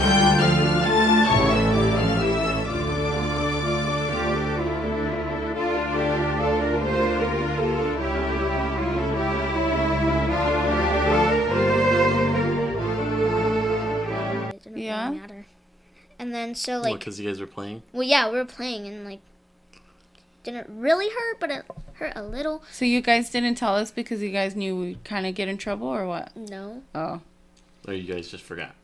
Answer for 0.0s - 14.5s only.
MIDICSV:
0, 0, Header, 1, 6, 480
1, 0, Start_track
1, 0, Key_signature, -1, "minor"
1, 0, Tempo, 839161
1, 8, Time_signature, 6, 3, 24, 8
1, 488, Tempo, 898204
1, 968, Tempo, 949367
1, 2888, Tempo, 825309
1, 3848, Tempo, 776197
1, 6248, Tempo, 819672
1, 6728, Tempo, 873362
1, 8164, End_track
2, 0, Start_track
2, 0, Title_t, "Violin section"
2, 0, Program_c, 0, 48
2, 0, Note_on_c, 0, 91, 127
2, 222, Note_off_c, 0, 91, 0
2, 229, Note_on_c, 0, 89, 112
2, 477, Note_on_c, 0, 93, 123
2, 481, Note_off_c, 0, 89, 0
2, 708, Note_on_c, 0, 85, 122
2, 720, Note_off_c, 0, 93, 0
2, 837, Note_off_c, 0, 85, 0
2, 838, Note_on_c, 0, 88, 111
2, 956, Note_on_c, 0, 86, 92
2, 964, Note_off_c, 0, 88, 0
2, 1075, Note_on_c, 0, 89, 99
2, 1076, Note_off_c, 0, 86, 0
2, 1191, Note_on_c, 0, 88, 113
2, 1196, Note_off_c, 0, 89, 0
2, 1433, Note_off_c, 0, 88, 0
2, 1433, Note_on_c, 0, 86, 103
2, 2650, Note_off_c, 0, 86, 0
2, 2897, Note_on_c, 0, 77, 68
2, 3009, Note_off_c, 0, 77, 0
2, 3015, Note_on_c, 0, 74, 60
2, 3137, Note_off_c, 0, 74, 0
2, 3140, Note_on_c, 0, 77, 61
2, 3259, Note_off_c, 0, 77, 0
2, 3261, Note_on_c, 0, 74, 57
2, 3378, Note_on_c, 0, 77, 61
2, 3379, Note_off_c, 0, 74, 0
2, 3488, Note_off_c, 0, 77, 0
2, 3499, Note_on_c, 0, 74, 53
2, 3615, Note_off_c, 0, 74, 0
2, 3616, Note_on_c, 0, 70, 64
2, 3724, Note_off_c, 0, 70, 0
2, 3735, Note_on_c, 0, 74, 61
2, 3848, Note_off_c, 0, 74, 0
2, 3852, Note_on_c, 0, 70, 54
2, 3970, Note_off_c, 0, 70, 0
2, 3970, Note_on_c, 0, 74, 57
2, 4088, Note_off_c, 0, 74, 0
2, 4091, Note_on_c, 0, 70, 63
2, 4200, Note_off_c, 0, 70, 0
2, 4216, Note_on_c, 0, 74, 62
2, 4332, Note_off_c, 0, 74, 0
2, 4340, Note_on_c, 0, 73, 69
2, 4447, Note_off_c, 0, 73, 0
2, 4457, Note_on_c, 0, 76, 57
2, 4575, Note_off_c, 0, 76, 0
2, 4583, Note_on_c, 0, 73, 64
2, 4698, Note_off_c, 0, 73, 0
2, 4702, Note_on_c, 0, 76, 58
2, 4817, Note_off_c, 0, 76, 0
2, 4822, Note_on_c, 0, 73, 62
2, 4928, Note_off_c, 0, 73, 0
2, 4938, Note_on_c, 0, 76, 61
2, 5049, Note_on_c, 0, 73, 68
2, 5053, Note_off_c, 0, 76, 0
2, 5167, Note_off_c, 0, 73, 0
2, 5173, Note_on_c, 0, 76, 65
2, 5287, Note_off_c, 0, 76, 0
2, 5292, Note_on_c, 0, 73, 64
2, 5398, Note_off_c, 0, 73, 0
2, 5411, Note_on_c, 0, 76, 72
2, 5525, Note_off_c, 0, 76, 0
2, 5530, Note_on_c, 0, 73, 71
2, 5644, Note_off_c, 0, 73, 0
2, 5649, Note_on_c, 0, 76, 66
2, 5764, Note_off_c, 0, 76, 0
2, 5766, Note_on_c, 0, 77, 83
2, 5874, Note_off_c, 0, 77, 0
2, 5887, Note_on_c, 0, 74, 66
2, 6004, Note_off_c, 0, 74, 0
2, 6006, Note_on_c, 0, 77, 72
2, 6125, Note_off_c, 0, 77, 0
2, 6129, Note_on_c, 0, 74, 70
2, 6249, Note_off_c, 0, 74, 0
2, 6257, Note_on_c, 0, 77, 73
2, 6362, Note_off_c, 0, 77, 0
2, 6377, Note_on_c, 0, 74, 62
2, 6490, Note_off_c, 0, 74, 0
2, 6491, Note_on_c, 0, 77, 75
2, 6600, Note_off_c, 0, 77, 0
2, 6619, Note_on_c, 0, 74, 71
2, 6734, Note_off_c, 0, 74, 0
2, 6739, Note_on_c, 0, 77, 61
2, 6850, Note_off_c, 0, 77, 0
2, 6859, Note_on_c, 0, 74, 57
2, 6970, Note_off_c, 0, 74, 0
2, 6971, Note_on_c, 0, 77, 64
2, 7079, Note_off_c, 0, 77, 0
2, 7096, Note_on_c, 0, 74, 60
2, 7211, Note_off_c, 0, 74, 0
2, 7212, Note_on_c, 0, 77, 66
2, 7322, Note_off_c, 0, 77, 0
2, 7338, Note_on_c, 0, 74, 51
2, 7453, Note_off_c, 0, 74, 0
2, 7458, Note_on_c, 0, 77, 51
2, 7573, Note_off_c, 0, 77, 0
2, 7582, Note_on_c, 0, 74, 45
2, 7693, Note_off_c, 0, 74, 0
2, 7708, Note_on_c, 0, 77, 48
2, 7808, Note_off_c, 0, 77, 0
2, 7812, Note_on_c, 0, 74, 43
2, 7927, Note_off_c, 0, 74, 0
2, 7928, Note_on_c, 0, 76, 54
2, 8038, Note_off_c, 0, 76, 0
2, 8050, Note_on_c, 0, 73, 48
2, 8164, Note_off_c, 0, 73, 0
2, 8164, End_track
3, 0, Start_track
3, 0, Title_t, "Violin section"
3, 0, Program_c, 1, 48
3, 8, Note_on_c, 1, 79, 127
3, 227, Note_off_c, 1, 79, 0
3, 240, Note_on_c, 1, 77, 102
3, 486, Note_off_c, 1, 77, 0
3, 487, Note_on_c, 1, 81, 122
3, 723, Note_on_c, 1, 73, 109
3, 725, Note_off_c, 1, 81, 0
3, 839, Note_on_c, 1, 76, 93
3, 845, Note_off_c, 1, 73, 0
3, 964, Note_off_c, 1, 76, 0
3, 964, Note_on_c, 1, 74, 94
3, 1080, Note_on_c, 1, 77, 86
3, 1082, Note_off_c, 1, 74, 0
3, 1196, Note_on_c, 1, 76, 78
3, 1199, Note_off_c, 1, 77, 0
3, 1435, Note_on_c, 1, 74, 86
3, 1436, Note_off_c, 1, 76, 0
3, 2651, Note_off_c, 1, 74, 0
3, 2893, Note_on_c, 1, 62, 89
3, 3593, Note_off_c, 1, 62, 0
3, 3610, Note_on_c, 1, 65, 88
3, 4325, Note_off_c, 1, 65, 0
3, 4334, Note_on_c, 1, 64, 75
3, 5042, Note_off_c, 1, 64, 0
3, 5049, Note_on_c, 1, 64, 97
3, 5745, Note_off_c, 1, 64, 0
3, 5763, Note_on_c, 1, 62, 108
3, 6471, Note_off_c, 1, 62, 0
3, 6487, Note_on_c, 1, 58, 86
3, 7192, Note_off_c, 1, 58, 0
3, 7213, Note_on_c, 1, 57, 71
3, 7867, Note_off_c, 1, 57, 0
3, 7929, Note_on_c, 1, 55, 61
3, 8151, Note_off_c, 1, 55, 0
3, 8164, End_track
4, 0, Start_track
4, 0, Title_t, "Cello section"
4, 0, Program_c, 2, 48
4, 9, Note_on_c, 2, 55, 126
4, 227, Note_off_c, 2, 55, 0
4, 242, Note_on_c, 2, 53, 102
4, 483, Note_on_c, 2, 57, 112
4, 488, Note_off_c, 2, 53, 0
4, 715, Note_on_c, 2, 49, 99
4, 723, Note_off_c, 2, 57, 0
4, 839, Note_off_c, 2, 49, 0
4, 840, Note_on_c, 2, 52, 101
4, 965, Note_off_c, 2, 52, 0
4, 965, Note_on_c, 2, 50, 86
4, 1078, Note_on_c, 2, 53, 94
4, 1080, Note_off_c, 2, 50, 0
4, 1196, Note_on_c, 2, 52, 95
4, 1197, Note_off_c, 2, 53, 0
4, 1435, Note_on_c, 2, 50, 89
4, 1436, Note_off_c, 2, 52, 0
4, 2146, Note_off_c, 2, 50, 0
4, 2160, Note_on_c, 2, 67, 98
4, 2387, Note_off_c, 2, 67, 0
4, 2405, Note_on_c, 2, 64, 91
4, 2886, Note_off_c, 2, 64, 0
4, 2891, Note_on_c, 2, 65, 98
4, 3132, Note_off_c, 2, 65, 0
4, 3136, Note_on_c, 2, 67, 82
4, 3376, Note_off_c, 2, 67, 0
4, 3382, Note_on_c, 2, 69, 90
4, 3498, Note_off_c, 2, 69, 0
4, 3506, Note_on_c, 2, 70, 87
4, 3617, Note_off_c, 2, 70, 0
4, 3621, Note_on_c, 2, 72, 110
4, 3846, Note_off_c, 2, 72, 0
4, 3849, Note_on_c, 2, 70, 86
4, 4088, Note_off_c, 2, 70, 0
4, 4092, Note_on_c, 2, 69, 92
4, 4330, Note_off_c, 2, 69, 0
4, 4339, Note_on_c, 2, 67, 93
4, 4808, Note_off_c, 2, 67, 0
4, 4817, Note_on_c, 2, 65, 95
4, 4934, Note_off_c, 2, 65, 0
4, 4941, Note_on_c, 2, 69, 98
4, 5054, Note_off_c, 2, 69, 0
4, 5058, Note_on_c, 2, 67, 98
4, 5284, Note_off_c, 2, 67, 0
4, 5294, Note_on_c, 2, 64, 103
4, 5764, Note_off_c, 2, 64, 0
4, 5770, Note_on_c, 2, 65, 102
4, 6006, Note_off_c, 2, 65, 0
4, 6012, Note_on_c, 2, 67, 106
4, 6247, Note_off_c, 2, 67, 0
4, 6253, Note_on_c, 2, 69, 123
4, 6367, Note_off_c, 2, 69, 0
4, 6378, Note_on_c, 2, 70, 106
4, 6490, Note_off_c, 2, 70, 0
4, 6500, Note_on_c, 2, 72, 127
4, 6970, Note_off_c, 2, 72, 0
4, 6976, Note_on_c, 2, 70, 92
4, 7211, Note_off_c, 2, 70, 0
4, 7215, Note_on_c, 2, 69, 101
4, 7929, Note_off_c, 2, 69, 0
4, 7929, Note_on_c, 2, 67, 83
4, 8164, Note_off_c, 2, 67, 0
4, 8164, End_track
5, 0, Start_track
5, 0, Title_t, "Viola section"
5, 0, Program_c, 3, 48
5, 8, Note_on_c, 3, 69, 88
5, 12, Note_on_c, 3, 65, 88
5, 116, Note_off_c, 3, 69, 0
5, 117, Note_off_c, 3, 65, 0
5, 124, Note_on_c, 3, 65, 77
5, 126, Note_on_c, 3, 62, 85
5, 231, Note_off_c, 3, 65, 0
5, 238, Note_on_c, 3, 65, 87
5, 238, Note_on_c, 3, 69, 77
5, 244, Note_off_c, 3, 62, 0
5, 350, Note_off_c, 3, 65, 0
5, 354, Note_on_c, 3, 62, 85
5, 356, Note_on_c, 3, 65, 74
5, 361, Note_off_c, 3, 69, 0
5, 470, Note_off_c, 3, 65, 0
5, 477, Note_on_c, 3, 65, 76
5, 478, Note_on_c, 3, 69, 74
5, 483, Note_off_c, 3, 62, 0
5, 592, Note_off_c, 3, 65, 0
5, 592, Note_off_c, 3, 69, 0
5, 598, Note_on_c, 3, 62, 70
5, 598, Note_on_c, 3, 65, 75
5, 720, Note_on_c, 3, 64, 84
5, 721, Note_off_c, 3, 62, 0
5, 722, Note_off_c, 3, 65, 0
5, 724, Note_on_c, 3, 67, 75
5, 835, Note_off_c, 3, 64, 0
5, 837, Note_off_c, 3, 67, 0
5, 847, Note_on_c, 3, 61, 68
5, 850, Note_on_c, 3, 69, 70
5, 965, Note_on_c, 3, 64, 69
5, 967, Note_on_c, 3, 67, 79
5, 968, Note_off_c, 3, 61, 0
5, 970, Note_off_c, 3, 69, 0
5, 1076, Note_on_c, 3, 69, 74
5, 1077, Note_on_c, 3, 61, 64
5, 1083, Note_off_c, 3, 64, 0
5, 1083, Note_off_c, 3, 67, 0
5, 1192, Note_on_c, 3, 64, 62
5, 1192, Note_on_c, 3, 67, 68
5, 1196, Note_off_c, 3, 69, 0
5, 1197, Note_off_c, 3, 61, 0
5, 1305, Note_off_c, 3, 64, 0
5, 1305, Note_off_c, 3, 67, 0
5, 1311, Note_on_c, 3, 61, 63
5, 1312, Note_on_c, 3, 69, 66
5, 1432, Note_on_c, 3, 57, 65
5, 1434, Note_off_c, 3, 61, 0
5, 1434, Note_on_c, 3, 65, 66
5, 1435, Note_off_c, 3, 69, 0
5, 1547, Note_off_c, 3, 57, 0
5, 1548, Note_off_c, 3, 65, 0
5, 1556, Note_on_c, 3, 69, 61
5, 1557, Note_on_c, 3, 62, 63
5, 1676, Note_on_c, 3, 65, 64
5, 1678, Note_off_c, 3, 69, 0
5, 1678, Note_on_c, 3, 57, 57
5, 1679, Note_off_c, 3, 62, 0
5, 1798, Note_on_c, 3, 62, 63
5, 1798, Note_on_c, 3, 69, 57
5, 1799, Note_off_c, 3, 65, 0
5, 1800, Note_off_c, 3, 57, 0
5, 1915, Note_on_c, 3, 57, 61
5, 1918, Note_on_c, 3, 65, 62
5, 1920, Note_off_c, 3, 62, 0
5, 1920, Note_off_c, 3, 69, 0
5, 2030, Note_off_c, 3, 57, 0
5, 2032, Note_off_c, 3, 65, 0
5, 2042, Note_on_c, 3, 62, 68
5, 2043, Note_on_c, 3, 69, 61
5, 2154, Note_on_c, 3, 65, 74
5, 2155, Note_on_c, 3, 57, 71
5, 2163, Note_off_c, 3, 62, 0
5, 2163, Note_off_c, 3, 69, 0
5, 2280, Note_off_c, 3, 57, 0
5, 2280, Note_off_c, 3, 65, 0
5, 2281, Note_on_c, 3, 62, 59
5, 2281, Note_on_c, 3, 69, 63
5, 2399, Note_on_c, 3, 65, 62
5, 2400, Note_on_c, 3, 57, 59
5, 2404, Note_off_c, 3, 62, 0
5, 2404, Note_off_c, 3, 69, 0
5, 2517, Note_off_c, 3, 57, 0
5, 2517, Note_off_c, 3, 65, 0
5, 2530, Note_on_c, 3, 62, 59
5, 2533, Note_on_c, 3, 69, 57
5, 2653, Note_off_c, 3, 62, 0
5, 2655, Note_off_c, 3, 69, 0
5, 2656, Note_on_c, 3, 57, 62
5, 2656, Note_on_c, 3, 65, 59
5, 2773, Note_on_c, 3, 62, 68
5, 2773, Note_on_c, 3, 69, 64
5, 2775, Note_off_c, 3, 57, 0
5, 2775, Note_off_c, 3, 65, 0
5, 2880, Note_off_c, 3, 69, 0
5, 2886, Note_on_c, 3, 69, 66
5, 2887, Note_off_c, 3, 62, 0
5, 2889, Note_on_c, 3, 65, 69
5, 3003, Note_off_c, 3, 69, 0
5, 3004, Note_off_c, 3, 65, 0
5, 3011, Note_on_c, 3, 65, 62
5, 3014, Note_on_c, 3, 62, 63
5, 3131, Note_off_c, 3, 65, 0
5, 3136, Note_off_c, 3, 62, 0
5, 3138, Note_on_c, 3, 65, 60
5, 3139, Note_on_c, 3, 69, 60
5, 3250, Note_off_c, 3, 65, 0
5, 3257, Note_on_c, 3, 65, 58
5, 3258, Note_off_c, 3, 69, 0
5, 3258, Note_on_c, 3, 62, 66
5, 3371, Note_off_c, 3, 65, 0
5, 3376, Note_on_c, 3, 69, 54
5, 3377, Note_off_c, 3, 62, 0
5, 3378, Note_on_c, 3, 65, 53
5, 3486, Note_off_c, 3, 65, 0
5, 3487, Note_off_c, 3, 69, 0
5, 3493, Note_on_c, 3, 65, 55
5, 3495, Note_on_c, 3, 62, 57
5, 3612, Note_off_c, 3, 65, 0
5, 3612, Note_on_c, 3, 67, 62
5, 3614, Note_off_c, 3, 62, 0
5, 3614, Note_on_c, 3, 58, 66
5, 3722, Note_off_c, 3, 67, 0
5, 3723, Note_off_c, 3, 58, 0
5, 3729, Note_on_c, 3, 62, 61
5, 3732, Note_on_c, 3, 70, 56
5, 3845, Note_off_c, 3, 62, 0
5, 3847, Note_off_c, 3, 70, 0
5, 3848, Note_on_c, 3, 58, 61
5, 3848, Note_on_c, 3, 67, 65
5, 3968, Note_off_c, 3, 58, 0
5, 3968, Note_off_c, 3, 67, 0
5, 3969, Note_on_c, 3, 70, 60
5, 3972, Note_on_c, 3, 62, 58
5, 4087, Note_on_c, 3, 67, 54
5, 4088, Note_off_c, 3, 70, 0
5, 4089, Note_off_c, 3, 62, 0
5, 4089, Note_on_c, 3, 58, 55
5, 4198, Note_off_c, 3, 67, 0
5, 4199, Note_off_c, 3, 58, 0
5, 4209, Note_on_c, 3, 62, 65
5, 4211, Note_on_c, 3, 70, 57
5, 4328, Note_off_c, 3, 62, 0
5, 4329, Note_off_c, 3, 70, 0
5, 4329, Note_on_c, 3, 64, 66
5, 4333, Note_on_c, 3, 55, 60
5, 4441, Note_off_c, 3, 64, 0
5, 4443, Note_off_c, 3, 55, 0
5, 4447, Note_on_c, 3, 57, 67
5, 4447, Note_on_c, 3, 61, 65
5, 4569, Note_off_c, 3, 57, 0
5, 4569, Note_off_c, 3, 61, 0
5, 4573, Note_on_c, 3, 64, 61
5, 4575, Note_on_c, 3, 55, 59
5, 4693, Note_off_c, 3, 64, 0
5, 4694, Note_off_c, 3, 55, 0
5, 4695, Note_on_c, 3, 61, 58
5, 4696, Note_on_c, 3, 57, 58
5, 4814, Note_off_c, 3, 57, 0
5, 4814, Note_off_c, 3, 61, 0
5, 4819, Note_on_c, 3, 64, 57
5, 4820, Note_on_c, 3, 55, 58
5, 4927, Note_off_c, 3, 55, 0
5, 4927, Note_off_c, 3, 64, 0
5, 4932, Note_on_c, 3, 61, 64
5, 4934, Note_on_c, 3, 57, 62
5, 5050, Note_off_c, 3, 61, 0
5, 5051, Note_off_c, 3, 57, 0
5, 5053, Note_on_c, 3, 55, 70
5, 5053, Note_on_c, 3, 64, 67
5, 5169, Note_off_c, 3, 55, 0
5, 5169, Note_off_c, 3, 64, 0
5, 5171, Note_on_c, 3, 57, 63
5, 5173, Note_on_c, 3, 61, 60
5, 5286, Note_off_c, 3, 57, 0
5, 5288, Note_off_c, 3, 61, 0
5, 5289, Note_on_c, 3, 55, 67
5, 5290, Note_on_c, 3, 64, 69
5, 5396, Note_off_c, 3, 55, 0
5, 5397, Note_off_c, 3, 64, 0
5, 5402, Note_on_c, 3, 61, 62
5, 5406, Note_on_c, 3, 57, 68
5, 5521, Note_off_c, 3, 61, 0
5, 5521, Note_on_c, 3, 55, 60
5, 5521, Note_on_c, 3, 64, 61
5, 5523, Note_off_c, 3, 57, 0
5, 5637, Note_on_c, 3, 61, 72
5, 5640, Note_off_c, 3, 55, 0
5, 5640, Note_off_c, 3, 64, 0
5, 5642, Note_on_c, 3, 57, 66
5, 5755, Note_on_c, 3, 53, 74
5, 5755, Note_on_c, 3, 65, 73
5, 5757, Note_off_c, 3, 61, 0
5, 5760, Note_off_c, 3, 57, 0
5, 5869, Note_off_c, 3, 53, 0
5, 5869, Note_off_c, 3, 65, 0
5, 5877, Note_on_c, 3, 57, 71
5, 5877, Note_on_c, 3, 62, 77
5, 5999, Note_off_c, 3, 57, 0
5, 5999, Note_off_c, 3, 62, 0
5, 6000, Note_on_c, 3, 65, 73
5, 6001, Note_on_c, 3, 53, 66
5, 6122, Note_off_c, 3, 65, 0
5, 6123, Note_off_c, 3, 53, 0
5, 6124, Note_on_c, 3, 62, 71
5, 6127, Note_on_c, 3, 57, 70
5, 6247, Note_off_c, 3, 62, 0
5, 6247, Note_on_c, 3, 65, 72
5, 6248, Note_off_c, 3, 57, 0
5, 6248, Note_on_c, 3, 53, 70
5, 6356, Note_off_c, 3, 65, 0
5, 6357, Note_off_c, 3, 53, 0
5, 6360, Note_on_c, 3, 62, 68
5, 6363, Note_on_c, 3, 57, 63
5, 6481, Note_off_c, 3, 62, 0
5, 6482, Note_off_c, 3, 57, 0
5, 6485, Note_on_c, 3, 65, 79
5, 6486, Note_on_c, 3, 55, 80
5, 6596, Note_off_c, 3, 65, 0
5, 6597, Note_off_c, 3, 55, 0
5, 6616, Note_on_c, 3, 58, 69
5, 6616, Note_on_c, 3, 67, 66
5, 6732, Note_off_c, 3, 58, 0
5, 6732, Note_off_c, 3, 67, 0
5, 6734, Note_on_c, 3, 55, 68
5, 6736, Note_on_c, 3, 65, 65
5, 6847, Note_off_c, 3, 55, 0
5, 6848, Note_off_c, 3, 65, 0
5, 6852, Note_on_c, 3, 58, 69
5, 6853, Note_on_c, 3, 67, 63
5, 6966, Note_off_c, 3, 58, 0
5, 6967, Note_off_c, 3, 67, 0
5, 6972, Note_on_c, 3, 55, 52
5, 6973, Note_on_c, 3, 65, 52
5, 7079, Note_off_c, 3, 55, 0
5, 7080, Note_off_c, 3, 65, 0
5, 7090, Note_on_c, 3, 67, 58
5, 7091, Note_on_c, 3, 58, 58
5, 7208, Note_off_c, 3, 67, 0
5, 7209, Note_off_c, 3, 58, 0
5, 7214, Note_on_c, 3, 65, 61
5, 7215, Note_on_c, 3, 53, 56
5, 7323, Note_off_c, 3, 65, 0
5, 7324, Note_off_c, 3, 53, 0
5, 7345, Note_on_c, 3, 62, 58
5, 7347, Note_on_c, 3, 57, 51
5, 7457, Note_off_c, 3, 62, 0
5, 7458, Note_off_c, 3, 57, 0
5, 7464, Note_on_c, 3, 53, 52
5, 7468, Note_on_c, 3, 65, 53
5, 7576, Note_off_c, 3, 53, 0
5, 7578, Note_off_c, 3, 65, 0
5, 7580, Note_on_c, 3, 62, 52
5, 7583, Note_on_c, 3, 57, 51
5, 7692, Note_off_c, 3, 62, 0
5, 7694, Note_off_c, 3, 57, 0
5, 7695, Note_on_c, 3, 53, 46
5, 7697, Note_on_c, 3, 65, 51
5, 7801, Note_off_c, 3, 53, 0
5, 7802, Note_off_c, 3, 65, 0
5, 7819, Note_on_c, 3, 57, 50
5, 7819, Note_on_c, 3, 62, 48
5, 7931, Note_off_c, 3, 57, 0
5, 7931, Note_off_c, 3, 62, 0
5, 7933, Note_on_c, 3, 61, 55
5, 7934, Note_on_c, 3, 64, 56
5, 8040, Note_off_c, 3, 61, 0
5, 8041, Note_off_c, 3, 64, 0
5, 8051, Note_on_c, 3, 61, 48
5, 8052, Note_on_c, 3, 57, 47
5, 8158, Note_off_c, 3, 61, 0
5, 8164, Note_off_c, 3, 57, 0
5, 8164, End_track
6, 0, Start_track
6, 0, Title_t, "Double bass section"
6, 0, Program_c, 4, 48
6, 7, Note_on_c, 4, 38, 103
6, 641, Note_off_c, 4, 38, 0
6, 719, Note_on_c, 4, 33, 114
6, 1350, Note_off_c, 4, 33, 0
6, 1438, Note_on_c, 4, 38, 79
6, 2077, Note_off_c, 4, 38, 0
6, 2159, Note_on_c, 4, 38, 85
6, 2805, Note_off_c, 4, 38, 0
6, 2886, Note_on_c, 4, 38, 71
6, 4302, Note_off_c, 4, 38, 0
6, 4332, Note_on_c, 4, 37, 74
6, 5737, Note_off_c, 4, 37, 0
6, 5757, Note_on_c, 4, 38, 84
6, 6482, Note_off_c, 4, 38, 0
6, 6483, Note_on_c, 4, 31, 95
6, 7190, Note_off_c, 4, 31, 0
6, 7207, Note_on_c, 4, 33, 65
6, 8164, Note_off_c, 4, 33, 0
6, 8164, End_track
0, 0, End_of_file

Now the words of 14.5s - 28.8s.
It didn't Yeah? really matter. And then so Like, like, because you guys were playing. well, yeah, we were playing and like, didn't really hurt, but it hurt a little. So you guys didn't tell us because you guys knew we'd kind of get in trouble or what? No, Oh. Or you guys just forgot.